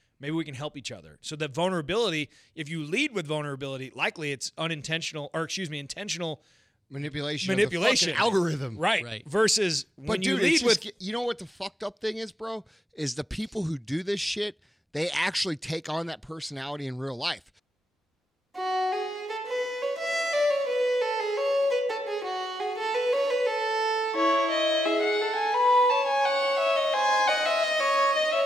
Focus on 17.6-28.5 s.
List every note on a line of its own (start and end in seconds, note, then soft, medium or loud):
18.57 18.94 F#4 medium
18.93 19.28 G#4 medium
19.30 19.36 A4 medium
19.46 19.84 B4 medium
19.82 19.98 C#5 medium
19.99 20.35 E5 medium
20.33 20.51 D5 medium
20.50 20.67 C#5 medium
20.68 21.03 B4 medium
21.01 21.21 A4 medium
21.20 21.39 G#4 medium
21.38 21.71 C#5 medium
21.71 21.78 B4 medium
21.89 21.97 A4 medium
22.08 22.24 G#4 medium
22.24 22.61 F#4 medium
22.60 22.77 G#4 medium
22.78 22.95 A4 medium
22.94 23.14 B4 medium
23.13 23.32 C#5 medium
23.30 23.48 B4 medium
23.47 24.16 A4 medium
24.15 24.87 E4 medium
24.15 24.48 C#5 medium
24.51 24.87 D#5 medium
24.85 25.23 G#4 medium
24.85 25.01 E5 medium
25.02 25.35 F#5 medium
25.22 25.54 A4 medium
25.36 25.55 G#5 medium
25.54 25.93 B4 medium
25.54 25.91 B5 medium
25.90 26.95 C#5 medium
25.90 26.06 A5 medium
26.07 26.27 G#5 medium
26.25 26.59 F#5 medium
26.59 26.78 E5 medium
26.76 26.95 D#5 medium
26.94 27.31 C5 medium
26.94 27.29 G#5 loud
27.27 28.34 D#5 medium
27.27 27.47 F#5 medium
27.46 27.65 E5 medium
27.64 27.82 D#5 medium
27.80 28.15 C#5 medium
28.15 28.32 D#5 medium
28.32 28.46 C#5 medium
28.32 28.39 E5 medium